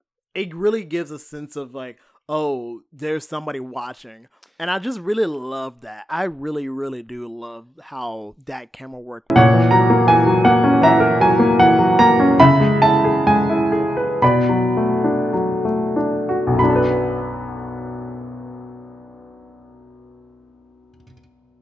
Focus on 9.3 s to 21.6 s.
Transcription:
9.36 12.35 A#2 soft
9.36 10.79 C#5 soft
9.36 9.73 F#5 medium
9.53 10.05 E3 soft
9.71 10.24 F#3 soft
9.71 10.09 A#5 medium
9.90 10.43 A#3 soft
10.07 10.80 E3 soft
10.07 10.46 G#5 medium
10.26 11.19 F#3 soft
10.45 11.38 A#3 soft
10.45 10.83 F#5 medium
10.64 12.15 C#4 soft
10.81 11.58 E3 soft
10.81 12.35 E5 soft
10.81 11.22 A#5 medium
11.00 12.34 A#4 soft
11.20 11.77 F#3 soft
11.20 11.61 G#5 medium
11.39 11.98 A#3 soft
11.59 12.36 E3 soft
11.59 12.00 F#5 medium
11.79 12.37 F#3 soft
11.99 12.38 A#3 soft
11.99 12.40 A#5 medium
12.20 12.39 C#4 soft
12.40 14.19 C#3 soft
12.40 14.19 E5 soft
12.40 12.82 B5 medium
12.60 13.25 G#3 soft
12.82 13.48 E4 soft
12.82 13.27 A5 medium
13.04 13.71 G#4 soft
13.27 14.20 G#3 soft
13.27 14.26 G#5 medium
13.50 14.20 E4 soft
13.72 14.20 G#4 soft
13.97 14.21 B4 soft
14.22 16.56 B2 soft
14.22 16.57 D5 soft
14.22 15.30 B5 soft
14.49 15.31 F#3 soft
14.77 15.63 A3 soft
15.04 15.95 D4 soft
15.33 16.56 F#3 soft
15.65 16.57 A3 soft
15.96 16.58 D4 soft
16.29 16.60 F#4 soft
16.47 20.90 B1 soft
16.53 20.95 F#2 soft
16.59 21.01 F#3 soft
16.59 21.02 B5 soft
16.64 21.06 D4 soft
16.69 21.12 A4 soft
16.76 21.18 B4 soft

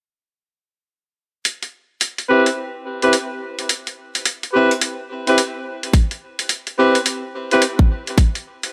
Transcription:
1.45 closed hi-hat medium
1.63 closed hi-hat soft
2.01 closed hi-hat medium
2.18 closed hi-hat soft
2.29 2.47 C4 medium
2.29 2.47 E4 medium
2.29 2.47 G4 medium
2.29 2.47 B4 medium
2.46 closed hi-hat soft
3.02 3.14 C4 medium
3.02 3.14 E4 medium
3.02 3.14 G4 medium
3.02 3.14 B4 medium
3.02 closed hi-hat soft
3.13 closed hi-hat medium
3.59 closed hi-hat soft
3.69 closed hi-hat medium
3.87 closed hi-hat soft
4.15 closed hi-hat soft
4.25 closed hi-hat medium
4.43 closed hi-hat soft
4.53 4.71 C4 medium
4.53 4.71 E4 medium
4.53 4.71 G4 medium
4.53 4.71 B4 medium
4.71 closed hi-hat soft
4.81 closed hi-hat medium
5.27 5.38 C4 medium
5.27 5.38 E4 medium
5.27 5.38 G4 medium
5.27 5.38 B4 medium
5.27 closed hi-hat soft
5.38 closed hi-hat medium
5.83 closed hi-hat soft
5.93 kick loud
5.93 closed hi-hat medium
6.11 closed hi-hat soft
6.39 closed hi-hat soft
6.49 closed hi-hat medium
6.67 closed hi-hat soft
6.78 6.96 C4 medium
6.78 6.96 E4 medium
6.78 6.96 G4 medium
6.78 6.96 B4 medium
6.95 closed hi-hat soft
7.06 closed hi-hat medium
7.51 7.63 C4 medium
7.51 7.63 E4 medium
7.51 7.63 G4 medium
7.51 7.63 B4 medium
7.51 closed hi-hat soft
7.62 closed hi-hat medium
7.79 kick loud
8.07 closed hi-hat soft
8.18 kick loud
8.18 closed hi-hat medium
8.35 closed hi-hat soft
8.63 closed hi-hat soft

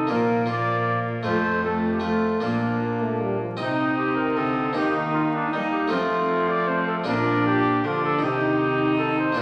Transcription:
0.00 0.12 C3 medium
0.00 0.12 D#4 medium
0.00 0.11 A4 medium
0.07 1.21 A#2 soft
0.07 1.28 A#2 medium
0.07 0.46 F3 medium
0.07 0.45 A#3 soft
0.07 0.48 A#3 medium
0.07 0.46 F4 soft
0.07 0.48 A#4 medium
0.46 1.09 F3 medium
0.46 1.22 A#3 soft
0.46 1.24 A#3 medium
0.46 1.22 F4 soft
0.50 0.98 D5 loud
1.23 2.38 F2 soft
1.23 2.42 F2 medium
1.23 1.63 F3 medium
1.23 1.99 A3 soft
1.23 1.64 A3 medium
1.23 2.00 F4 soft
1.23 1.61 C5 medium
1.64 2.03 F3 soft
1.64 2.01 A3 medium
1.64 1.77 A4 medium
1.93 2.01 G4 medium
2.00 2.41 F3 medium
2.00 2.39 A3 soft
2.00 2.41 A3 medium
2.00 2.40 F4 soft
2.00 2.41 F4 medium
2.40 3.37 A#2 soft
2.40 3.39 A#2 medium
2.40 2.77 F3 soft
2.40 3.56 A#3 soft
2.40 3.39 A#3 medium
2.40 3.38 D4 medium
2.40 3.56 F4 soft
2.82 3.03 A#3 medium
3.02 3.22 A3 medium
3.21 3.40 G3 medium
3.41 3.59 F3 soft
3.57 4.34 C3 medium
3.57 4.71 C4 medium
3.57 4.76 C4 medium
3.57 3.96 D#4 loud
3.57 4.72 D#4 medium
3.57 4.71 D#5 soft
3.61 4.40 C3 medium
3.97 4.15 G4 medium
4.15 4.38 A#4 medium
4.37 4.72 C3 medium
4.37 4.78 D3 medium
4.37 4.77 A4 medium
4.73 5.87 A#3 medium
4.73 5.52 A#3 medium
4.73 5.87 D#4 soft
4.73 5.52 D#4 medium
4.73 4.95 G4 loud
4.77 5.55 D#3 medium
4.77 5.50 D#3 medium
4.96 5.04 D#4 medium
5.13 5.22 F4 medium
5.33 5.50 D4 medium
5.51 5.88 G3 medium
5.51 5.93 G3 medium
5.51 5.92 A#3 medium
5.51 5.70 D#4 loud
5.51 5.94 D#4 medium
5.71 5.91 G4 medium
5.88 7.03 F3 medium
5.88 7.02 A3 medium
5.88 6.66 A3 medium
5.88 7.02 C4 medium
5.88 7.03 F4 soft
5.88 6.50 F4 loud
5.92 7.07 F3 medium
5.92 6.69 C4 medium
6.49 6.69 D5 loud
6.67 7.08 A3 medium
6.67 7.10 C4 medium
6.67 6.86 C5 medium
6.87 6.96 A4 medium
7.04 7.80 A#2 medium
7.04 7.66 F3 medium
7.04 8.17 A#3 medium
7.04 8.17 D4 medium
7.04 8.18 F4 medium
7.04 7.45 A#4 loud
7.08 7.86 A#2 medium
7.08 7.84 D4 medium
7.46 7.88 G4 loud
7.83 8.19 D3 medium
7.83 8.25 D3 medium
7.83 8.22 F3 medium
7.83 8.24 D4 medium
7.83 8.03 F4 loud
8.03 8.22 A4 loud
8.19 9.34 C3 medium
8.19 9.38 D#3 medium
8.19 9.32 D#4 medium
8.23 9.37 C3 medium
8.23 9.38 D#4 medium
8.23 8.97 G4 loud
8.97 9.17 A4 loud
9.19 9.41 C5 loud
9.32 9.41 A#2 medium
9.32 9.41 A#3 medium
9.32 9.41 D4 medium
9.32 9.41 F4 soft
9.37 9.41 A#2 medium
9.37 9.41 F3 medium
9.37 9.41 A#3 medium

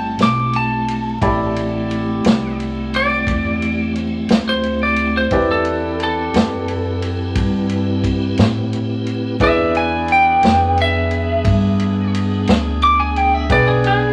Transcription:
0.00 0.16 G1 medium
0.00 1.18 A3 medium
0.00 1.18 C4 medium
0.00 1.18 E4 medium
0.00 1.18 G4 soft
0.00 1.18 G4 medium
0.00 1.18 D5 medium
0.00 0.20 A5 medium
0.00 1.18 B5 medium
0.18 1.18 B1 medium
0.18 snare medium
0.18 ride medium
0.23 0.54 D6 medium
0.53 2.56 A5 medium
0.53 ride medium
0.88 ride medium
1.21 2.21 A1 medium
1.21 5.28 A3 medium
1.21 5.27 C4 medium
1.21 5.27 E4 soft
1.21 5.28 E4 medium
1.21 5.27 G4 soft
1.21 5.28 G4 medium
1.21 5.28 D5 medium
1.21 5.28 B5 soft
1.21 kick medium
1.21 ride medium
1.56 ride medium
1.91 ride medium
2.24 3.24 C2 medium
2.24 snare loud
2.24 ride medium
2.60 ride medium
2.94 3.98 D5 medium
2.94 ride medium
3.27 4.26 E2 medium
3.27 kick medium
3.27 ride medium
3.62 ride medium
3.95 4.44 C5 medium
3.95 ride medium
4.29 5.28 D2 medium
4.29 snare loud
4.29 ride medium
4.49 4.81 C5 medium
4.63 ride soft
4.83 5.15 D5 medium
4.96 ride medium
5.17 5.49 C5 medium
5.31 6.30 E2 medium
5.31 9.37 C4 medium
5.31 9.37 E4 soft
5.31 9.37 E4 medium
5.31 9.37 G4 medium
5.31 9.37 G4 soft
5.31 9.37 B4 medium
5.31 9.37 B4 soft
5.31 9.37 D5 medium
5.31 kick medium
5.31 ride medium
5.51 5.99 A4 medium
5.65 ride medium
6.00 8.02 A4 medium
6.00 ride medium
6.34 7.33 F#2 medium
6.34 snare loud
6.34 ride medium
6.68 ride soft
7.02 ride medium
7.35 8.35 G2 medium
7.35 kick loud
7.35 ride medium
7.69 ride medium
8.04 kick medium
8.04 ride medium
8.37 9.38 A2 medium
8.37 snare medium
8.37 ride medium
8.73 ride soft
9.06 ride medium
9.39 10.40 E2 medium
9.39 13.46 B3 medium
9.39 13.46 D4 medium
9.39 14.13 D4 medium
9.39 13.46 E4 medium
9.39 13.46 G#4 medium
9.39 13.46 G#4 soft
9.39 14.13 G#4 medium
9.39 13.46 B4 soft
9.39 13.46 D5 medium
9.39 kick medium
9.39 ride medium
9.44 9.75 E5 loud
9.75 10.09 G#5 medium
9.75 ride soft
10.08 ride soft
10.12 10.77 G5 medium
10.42 11.42 F2 medium
10.42 snare loud
10.42 ride medium
10.77 ride soft
10.82 12.12 E5 loud
11.11 ride medium
11.45 12.45 G2 medium
11.45 kick loud
11.45 ride medium
11.79 ride medium
12.14 ride medium
12.47 13.47 D2 medium
12.47 snare medium
12.47 ride medium
12.82 12.99 D6 medium
12.82 ride medium
13.00 13.17 G#5 medium
13.16 13.34 G5 medium
13.16 ride medium
13.34 13.50 E5 medium
13.49 14.13 B1 medium
13.49 14.13 B3 medium
13.49 14.13 D4 medium
13.49 14.13 G#4 soft
13.49 14.13 B4 soft
13.49 14.13 D5 medium
13.49 13.68 D5 medium
13.49 14.13 G5 soft
13.49 kick loud
13.49 ride medium
13.68 13.84 G#4 medium
13.84 14.13 G#4 medium
13.84 ride medium

